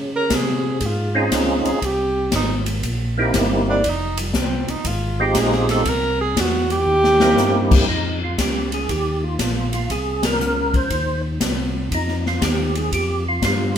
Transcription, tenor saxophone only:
0.16 A#4
0.35 G#4
0.86 F4
1.67 G#4
1.85 G4
2.36 D#4
3.70 D4
3.89 D#4
4.21 G3
4.38 C4
4.70 D#4
4.87 F4
5.21 G4
5.39 G#4
5.71 A4
5.89 A#4
6.21 G#4
6.40 F#4
6.72 G4

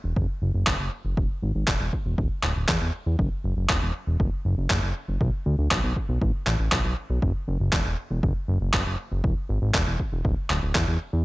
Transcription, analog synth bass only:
0.04 E1
0.16 F#1
0.42 F#1
0.54 F#1
0.67 F#1
0.79 F#1
1.05 F#1
1.17 E1
1.42 G#1
1.55 G#1
1.68 E1
1.80 E1
2.06 E1
2.18 D1
2.43 D1
2.56 D1
2.69 E2
2.81 E2
3.06 E2
3.19 F#1
3.44 F#1
3.57 F#1
3.69 E1
3.82 E1
4.07 E1
4.20 F#1
4.45 F#1
4.58 F#1
4.70 F#1
4.83 F#1
5.08 F#1
5.21 B1
5.46 D2
5.58 D2
5.71 B1
5.84 B1
6.09 B1
6.22 A1
6.47 A1
6.59 A1
6.72 B1
6.84 B1
7.10 B1
7.22 F#1
7.48 F#1
7.60 F#1
7.73 E1
7.85 E1
8.11 E1
8.23 F#1
8.48 F#1
8.61 F#1
8.74 F#1
8.86 F#1
9.12 F#1
9.24 E1
9.49 G#1
9.62 G#1
9.74 E1
9.87 E1
10.12 E1
10.25 D1
10.50 D1
10.63 D1
10.75 E2
10.88 E2
11.13 E2

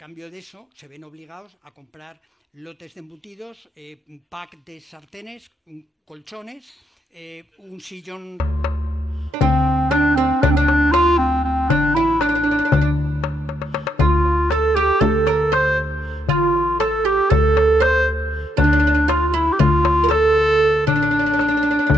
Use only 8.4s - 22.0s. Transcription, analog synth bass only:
Already playing: D2
9.41 D2
10.43 D2
11.71 A1
12.72 D2
14.00 D2
15.02 D2
16.29 A1
17.31 D2
18.59 D2
19.60 D2
20.88 A1
21.90 D2

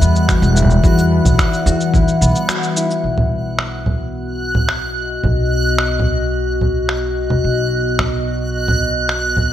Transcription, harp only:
Already playing: E3 A3 E4 F#4
0.01 B3
0.29 F#4
0.56 E4
0.83 E3 F#4
1.11 B3
1.39 E4
1.66 F#4
1.94 E4
2.21 B3
2.49 F#4
2.76 E4

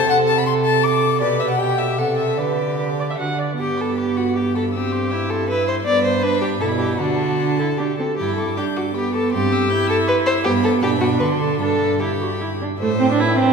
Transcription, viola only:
0.10 A4
0.47 A4
1.22 B4
1.60 G4
1.98 A4
2.38 B4
2.79 B4
3.00 D5
3.10 E5
3.18 F#5
3.39 D5
3.59 B3
4.74 C4
5.12 E4
5.49 E4
5.87 B3
6.24 D4
6.62 E4
7.01 D4
7.40 D4
7.60 E4
7.79 D4
7.99 C4
8.18 E4
8.57 D4
8.95 B3
9.33 C4
9.71 E4
10.45 B3
10.83 D4
11.60 D4
12.01 E4
12.21 F#4
12.41 E4
12.62 D4
12.81 A3
13.00 C4
13.11 D4
13.20 E4
13.39 C4

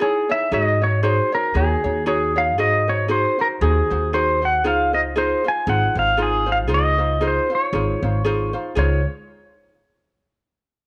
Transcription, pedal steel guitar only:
0.02 G#4
0.32 E5
0.54 D#5
0.84 C#5
1.03 C5
1.35 A#4
1.57 G#4
2.08 G#4
2.38 F5
2.60 D#5
2.89 C#5
3.11 C5
3.41 A#4
3.62 G#4
4.14 C5
4.45 F#5
4.67 F5
4.94 D#5
5.18 C5
5.48 G#5
5.69 F#5
5.99 F5
6.22 G#4
6.52 F5
6.74 D#5
7.28 C5
7.55 C#5
8.79 C#5

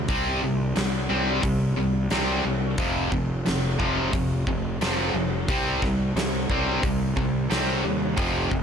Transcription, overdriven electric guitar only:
0.09 C3 G3 C4
0.43 C3 G3
0.76 C3 G3
1.09 C3 G3 C4
1.43 C3 G3
1.76 C3 G3
2.11 C3 G3 C4
2.45 C3 G3
2.78 F2 C3 F3
3.11 F2 C3
3.46 F2 C3
3.79 F2 C3 F3
4.13 F2 C3
4.48 F2 C3
4.81 F2 C3 F3
5.15 F2 C3
5.49 C3 G3 C4
5.83 C3 G3
6.17 C3 G3
6.50 C3 G3 C4
6.83 C3 G3
7.17 C3 G3
7.50 C3 G3 C4
7.84 C3 G3
8.17 F2 C3 F3
8.51 F2 C3

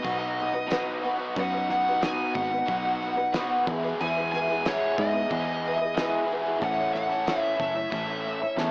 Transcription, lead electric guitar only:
Already playing: D#5
1.40 F#5
1.71 F#5
2.04 G#5
2.35 F#5
4.01 G#5
4.32 G#5
4.67 C#5
4.98 D#5
6.64 F#5
6.94 F#5
7.41 E5
7.61 E5

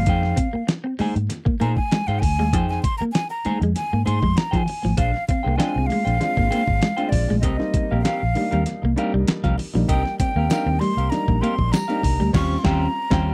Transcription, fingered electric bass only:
0.07 F2
0.54 muted fingered electric bass stroke
1.00 muted fingered electric bass stroke
1.16 G#2
1.47 muted fingered electric bass stroke
1.61 A#2
2.08 G#2
2.22 D2
2.39 D#2
2.53 F2
3.01 muted fingered electric bass stroke
3.46 muted fingered electric bass stroke
3.61 F2
3.93 G#2
4.07 G#2
4.23 F2
4.53 F3
4.84 G#1
4.98 A#1
5.46 C2
5.76 C2
6.06 A#1
6.37 G#1
6.68 G#1
7.12 A#1
7.31 A#1
7.43 C2
7.92 A#1
8.23 A#1
8.52 D#2
8.84 C2
9.14 C2
9.44 C2
9.75 A#1
9.89 C2
10.36 D#2
10.66 D#2
10.97 C2
11.28 A#1
11.59 A#1
12.04 C2
12.20 D2
12.34 D#2
12.65 D#2
13.12 D#2

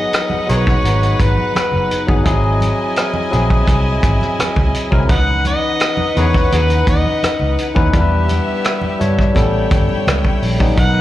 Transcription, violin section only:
Already playing: D#4 B4 F#5
2.26 E4 D#5 G#5
5.09 D#4 B4 F#5
7.94 B3 G4 E5
9.36 E4 C#5 G5
10.78 D#4 B4 F#5

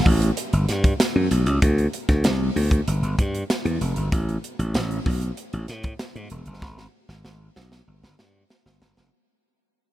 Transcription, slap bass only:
0.06 A1
0.53 G1
0.69 G2
1.16 F#2
1.31 B1
1.46 C#2
1.62 D2
2.09 D2
2.25 C2
2.56 D2
2.87 G1
3.02 G1
3.19 G2
3.65 E2
3.81 F1
3.97 G1
4.12 A1
4.59 A1
4.74 A1
5.06 B1
5.53 A1
5.69 A2
6.16 G#2
6.31 E1
6.46 F#1
6.62 G#1
7.09 G#1
7.25 G#1
7.56 B1
7.87 G1
8.03 G1
8.19 G2
8.66 G1
8.81 G1
8.97 F1

